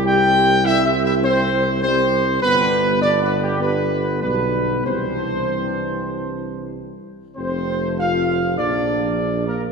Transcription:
<<
  \new Staff \with { instrumentName = "Trumpet section" } { \time 4/4 \key c \major \tempo 4 = 100 g''4 \tuplet 3/2 { e''8 e''8 e''8 } c''4 c''4 | b'4 \tuplet 3/2 { d''8 b'8 g'8 } b'4 b'4 | c''2. r4 | \key f \major c''4 f''4 d''4. bes'8 | }
  \new Staff \with { instrumentName = "French horn section" } { \time 4/4 \key c \major g'4 \tuplet 3/2 { e'8 e'8 e'8 } c'4 c'4 | b4 \tuplet 3/2 { d'8 b8 g8 } b4 b4 | c'2. r4 | \key f \major c'4 f'4 d'4. bes8 | }
  \new Staff \with { instrumentName = "Trombone section" } { \time 4/4 \key c \major << { c'4 c'4 c'4 c'4 | d'4 d'4 d'4 d'4 | d'2.~ d'8 r8 | \key f \major a2 bes2 | } \\ { g4 g4 g4 g4 | g4 g4 g4 g4 | e2.~ e8 r8 | f1 | } >> }
  \new Staff \with { instrumentName = "Tuba" } { \clef bass \time 4/4 \key c \major c,1 | g,,2. b,,4 | c,2.~ c,8 r8 | \key f \major f,,2 bes,,2 | }
>>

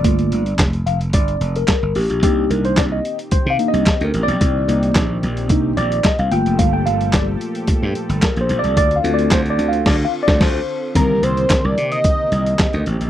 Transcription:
<<
  \new Staff \with { instrumentName = "Analog synth lead" } { \time 4/4 \key c \dorian \tempo 4 = 110 r1 | r1 | r1 | r1 |
r1 | bes'8 c''8. d''8 ees''4.~ ees''16 r8 | }
  \new Staff \with { instrumentName = "Tine electric piano" } { \time 4/4 \key c \dorian << { d''4 r8 f''8 d''8. bes'8. g'8 | g'8 bes'16 c''16 d''16 ees''8 r16 \tuplet 3/2 { c''8 f''8 ees''8~ ees''8 bes'8 d''8~ } | d''2~ d''16 r16 d''8 ees''16 f''16 g''8 | f''16 g''16 f''8 d''8 r4. \tuplet 3/2 { bes'8 c''8 d''8 } |
\tuplet 3/2 { d''8 f''8 d''8 c''8 d''8 f''8 d''8 f''8 d''8 } c''4 | <d ees c' bes'>1 | } \\ { <a bes f'>8 r2. r8 | <bes d' ees'>4. r4 <bes d' ees'>8 r4 | r8 <bes d' ees'>8 r4 <bes d' ees'>8 r4 <a bes f'>8~ | <a bes f'>2.~ <a bes f'>8 r8 |
r8 <a c' f'>8 r2. | r1 | } >> }
  \new Staff \with { instrumentName = "Analog synth pad" } { \time 4/4 \key c \dorian << { r1 | <ees c' g'>1~ | <ees c' g'>2.~ <ees c' g'>8 <f g'>8~ | <f g'>1 |
<d c' f'>1 | <c c' g'>1 | } \\ { r1 | bes,1~ | bes,2.~ bes,8 a'8~ | a'1~ |
a'1 | bes1 | } >> }
  \new Staff \with { instrumentName = "Slap bass" } { \clef bass \time 4/4 \key c \dorian g,,8 g,,8 f,,8 f,,8 g,,8 f,,8 r16 g,,16 a,,16 bes,,16 | c,8 c,8 c,8 r8. c16 r16 c,16 r16 d,16 a,,16 bes,,16 | c,8 c,8 bes,,8 bes,,8 c,8 bes,,8 r16 c,16 g,,16 f,,16 | g,,8 g,,8 g,,8 r8. g,16 r16 g,,16 r16 bes,,16 bes,,16 c,16 |
d,8 d,8 d,8 d,8 d,8 r16 d,16 d,8 r8 | c,8 c,8 r16 c,16 c8 r8 c,8 r16 d,16 a,,16 bes,,16 | }
  \new DrumStaff \with { instrumentName = "Drums" } \drummode { \time 4/4 <hh bd>16 hh16 hh16 hh16 <hc hh bd sn>16 hh16 hh16 hh16 <hh bd>16 hh16 hh16 hh16 <hc hh bd sn>8 hho16 hh16 | <hh bd>8 hh16 hh16 <hc hh bd sn>8 hh16 hh16 <hh bd>8 hh16 hh16 <hc hh bd sn>16 hh16 hh16 hh16 | <hh bd>8 hh16 hh16 <hc hh bd sn>8 hh16 hh16 <hh bd>8 hh16 hh16 <hc hh bd sn>16 hh16 hh16 hh16 | <hh bd>8 hh16 hh16 <hc hh bd sn>8 hh16 hh16 <hh bd>8 hh16 hh16 <hc hh bd sn>16 hh16 hh16 hh16 |
<hh bd>16 hh16 hh16 hh16 <hc hh bd sn>16 hh16 hh16 hh16 <cymc bd sn>8. <bd sn>16 <cymc bd sn>4 | <hh bd>8 hh16 hh16 <hc hh bd sn>8 hh16 hh16 <hh bd>8 hh16 hh16 <hc hh bd sn>16 hh16 hh16 hh16 | }
>>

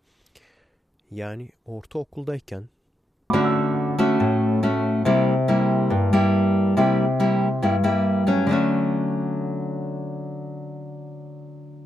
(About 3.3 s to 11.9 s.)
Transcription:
<<
  \new Staff \with { instrumentName = "Grand piano" } { \time 4/4 \key d \major \tempo 4 = 140 <b'' d''' e'''>4. r2 r8 | r1 | r1 | r1 |
r1 | }
  \new Staff \with { instrumentName = "Nylon-string guitar" } { \time 4/4 \key d \major << { <a cis' fis'>4. <a cis' fis'>4. <a cis' fis'>4 | <g bes e'>8 r8 <g bes e'>4. <g bes e'>4. | <g bes e'>8 r8 <g bes e'>8 r8 <g bes e'>8 <g bes e'>4 <fis a cis'>8~ | <fis a cis'>4 r2. |
r1 | } \\ { d2 a,2 | c2 g,2 | c2 g,2 | <d fis a cis'>1~ |
<d fis a cis'>1 | } >> }
>>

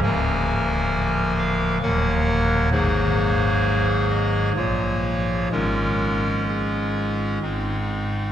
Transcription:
<<
  \new Staff \with { instrumentName = "Pipe organ" } { \time 3/4 \key des \major \tempo 4 = 65 aes''4. f''8 ges''4 | c''4. ees''8 des''4 | bes'4 aes'4 r4 | }
  \new Staff \with { instrumentName = "Pipe organ" } { \clef bass \time 3/4 \key des \major <d,, d, f bes bes'>2 <ees,, ees, ges bes bes'>4 | <aes,, aes, ges bes aes'>2 <bes,, bes, f bes f'>4 | <aes,, aes, aes des' f'>2 <aes,, aes, aes c' ees'>4 | }
>>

